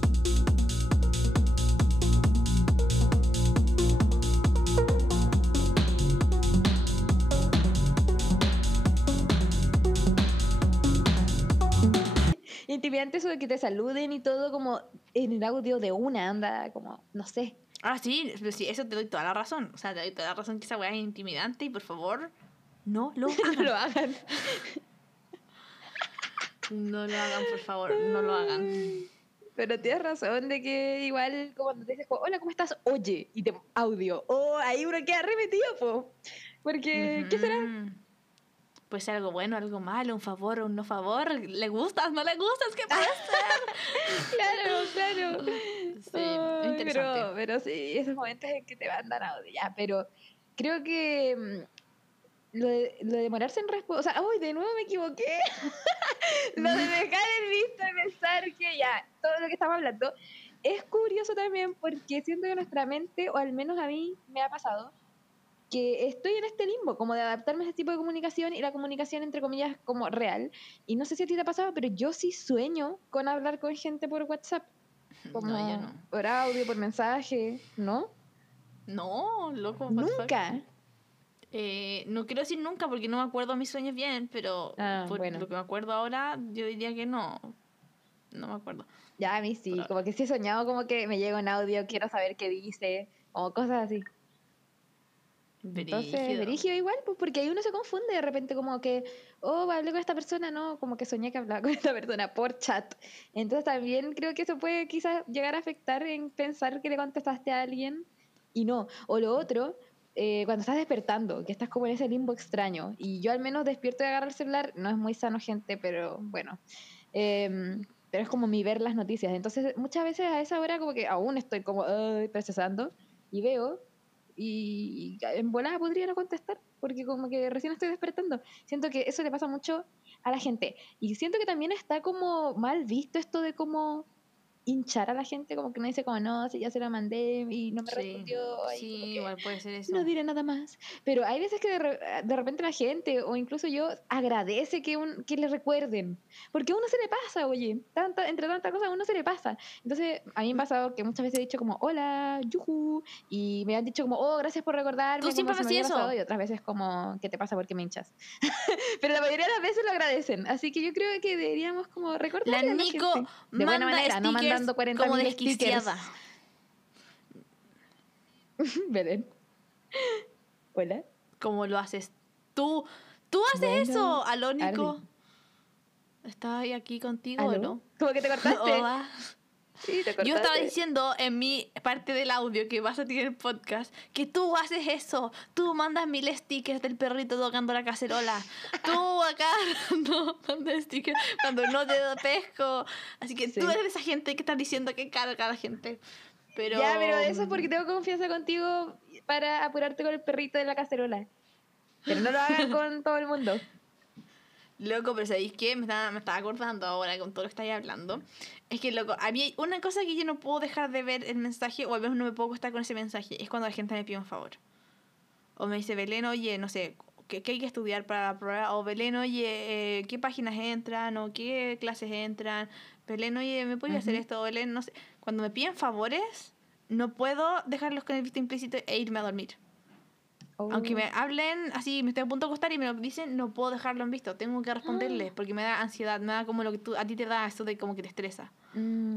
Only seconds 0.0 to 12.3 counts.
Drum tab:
HH |xxoxxxoxxxoxxxox|xxoxxxoxxxoxxxox|xxoxxxoxxxoxxxox|xxoxxxoxxxoxxxox|
SD |----------------|----------------|----------------|----o-------o---|
BD |o---o---o---o---|o---o---o---o---|o---o---o---o---|o---o---o---o---|

HH |xxoxxxoxxxoxxxox|xxoxxxoxxxoxxxox|xxoxxxoxxxoxxxox|
SD |----o-------o---|----o-------o---|----o-------ooo-|
BD |o---o---o---o---|o---o---o---o---|o---o---o-------|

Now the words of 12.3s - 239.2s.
intimidante eso de que te saluden y todo como en el audio de una, anda, como, no sé. Ah, sí, pero sí, eso te doy toda la razón. O sea, te doy toda la razón que esa weá es intimidante y por favor, no lo no hagan. lo hagan. no lo hagan, por favor, no lo hagan. Pero tienes razón de que igual como cuando te dices, hola, ¿cómo estás? Oye, y te audio. O ahí uno queda remetido, po. Porque, ¿qué será? Ujú. Puede ser algo bueno, algo malo, un favor o un no favor. ¿Le gustas? ¿No le gustas? ¿Qué puede ser? Claro, claro. Sí, Ay, interesante. Pero, pero sí, esos momentos en que te mandan audio, ya, pero creo que mm, lo de, lo de demorarse en responder, o sea, uy, de nuevo me equivoqué. lo de dejar el visto y pensar que ya, todo lo que estamos hablando, es curioso también porque siento que nuestra mente, o al menos a mí me ha pasado, que estoy en este limbo, como de adaptarme a ese tipo de comunicación y la comunicación, entre comillas, como real. Y no sé si a ti te ha pasado, pero yo sí sueño con hablar con gente por WhatsApp. Como No, yo no. por audio, por mensaje, ¿no? No, loco. Nunca. Eh, no quiero decir nunca porque no me acuerdo mis sueños bien, pero Ah, por bueno. lo que me acuerdo ahora, yo diría que no. No me acuerdo. Ya a mí sí, como que sí he soñado como que me llega un audio, quiero saber qué dice, o cosas así. Entonces, Brígido. brígido igual, pues porque ahí uno se confunde de repente como que, oh, hablé con esta persona, no, como que soñé que hablaba con esta persona por chat. Entonces también creo que eso puede quizás llegar a afectar en pensar que le contestaste a alguien y no. O lo otro, eh, cuando estás despertando, que estás como en ese limbo extraño, y yo al menos despierto y agarro el celular, no es muy sano gente, pero bueno. Em, pero es como mi ver las noticias. Entonces muchas veces a esa hora como que aún estoy como procesando y veo y en volada podría no contestar porque como que recién estoy despertando. Siento que eso le pasa mucho a la gente. Y siento que también está como mal visto esto de como hinchar a la gente, como que no dice como, no, si ya se la mandé y no me Sí, respondió. ahí sí, igual puede ser eso. No diré nada más. Pero hay veces que de, re- de repente la gente, o incluso yo, agradece que, un, que le recuerden. Porque a uno se le pasa, oye. Tanta, entre tantas cosas a uno se le pasa. Entonces, a mí me ha pasado que muchas veces he dicho como, hola, yuju. Y me han dicho como, oh, gracias por recordarme. Tú siempre me eso. pasado", Y otras veces como, ¿qué te pasa porque me hinchas? Pero la mayoría de las veces lo agradecen. Así que yo creo que deberíamos como recordar La a la Nico gente. De buena manera, no stickers mandando 40 como desquiciada. Belén. Hola. Como lo haces tú. Tú haces Bueno, eso, aló Nico. Arby. ¿Estás ahí aquí contigo o no? ¿Cómo que te cortaste? Sí, te. Yo estaba diciendo en mi parte del audio que vas a tener el podcast que tú haces eso. Tú mandas mil stickers del perrito tocando la cacerola. Tú acá no mandas stickers cuando no te da pesco. Así que Sí. tú eres de esa gente que está diciendo que carga a la gente. Pero, Ya, pero eso es porque tengo confianza contigo para apurarte con el perrito de la cacerola. Pero no lo hagan con todo el mundo. Loco, pero ¿sabéis qué? Me estaba, me estaba acordando ahora con todo lo que estáis hablando. Es que, loco, a mí hay una cosa que yo no puedo dejar de ver el mensaje, o al menos no me puedo acostar con ese mensaje, es cuando la gente me pide un favor. O me dice, Belén, oye, no sé, ¿qué, qué hay que estudiar para la prueba? O Belén, oye, eh, ¿qué páginas entran? ¿O qué clases entran? Belén, oye, ¿me puedes hacer Ujú. esto? O Belén, no sé. Cuando me piden favores, no puedo dejarlos con el visto implícito e irme a dormir. Aunque Oh. me hablen así, me estoy a punto de acostar y me lo dicen, no puedo dejarlo en visto. Tengo que responderles porque me da ansiedad, me da como lo que tú, a ti te da eso de como que te estresa. Mm.